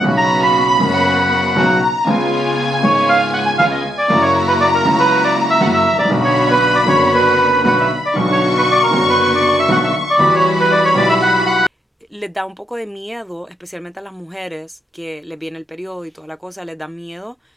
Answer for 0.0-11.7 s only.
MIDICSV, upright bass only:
0, 0, Header, 1, 2, 480
1, 0, Start_track
1, 0, Key_signature, 2, "minor"
1, 0, Tempo, 507185
1, 40, Time_signature, 4, 2, 24, 8
1, 11042, End_track
2, 0, Start_track
2, 0, Title_t, "Upright bass"
2, 0, Program_c, 0, 32
2, 42, Note_on_c, 0, 35, 83
2, 728, Note_off_c, 0, 35, 0
2, 759, Note_on_c, 0, 30, 80
2, 1446, Note_off_c, 0, 30, 0
2, 1474, Note_on_c, 0, 35, 87
2, 1681, Note_off_c, 0, 35, 0
2, 1959, Note_on_c, 0, 37, 86
2, 2645, Note_off_c, 0, 37, 0
2, 2686, Note_on_c, 0, 32, 80
2, 3365, Note_off_c, 0, 32, 0
2, 3402, Note_on_c, 0, 37, 93
2, 3601, Note_off_c, 0, 37, 0
2, 3879, Note_on_c, 0, 30, 93
2, 4557, Note_off_c, 0, 30, 0
2, 4593, Note_on_c, 0, 37, 86
2, 5273, Note_off_c, 0, 37, 0
2, 5306, Note_on_c, 0, 30, 96
2, 5508, Note_off_c, 0, 30, 0
2, 5612, Note_on_c, 0, 32, 51
2, 5656, Note_off_c, 0, 32, 0
2, 5662, Note_on_c, 0, 33, 56
2, 5719, Note_off_c, 0, 33, 0
2, 5725, Note_on_c, 0, 34, 74
2, 5781, Note_off_c, 0, 34, 0
2, 5787, Note_on_c, 0, 35, 91
2, 6470, Note_off_c, 0, 35, 0
2, 6505, Note_on_c, 0, 30, 90
2, 7199, Note_off_c, 0, 30, 0
2, 7240, Note_on_c, 0, 35, 87
2, 7444, Note_off_c, 0, 35, 0
2, 7724, Note_on_c, 0, 35, 79
2, 8412, Note_off_c, 0, 35, 0
2, 8452, Note_on_c, 0, 30, 89
2, 9132, Note_off_c, 0, 30, 0
2, 9167, Note_on_c, 0, 35, 94
2, 9367, Note_off_c, 0, 35, 0
2, 9644, Note_on_c, 0, 40, 87
2, 10325, Note_off_c, 0, 40, 0
2, 10359, Note_on_c, 0, 35, 82
2, 11039, Note_off_c, 0, 35, 0
2, 11042, End_track
0, 0, End_of_file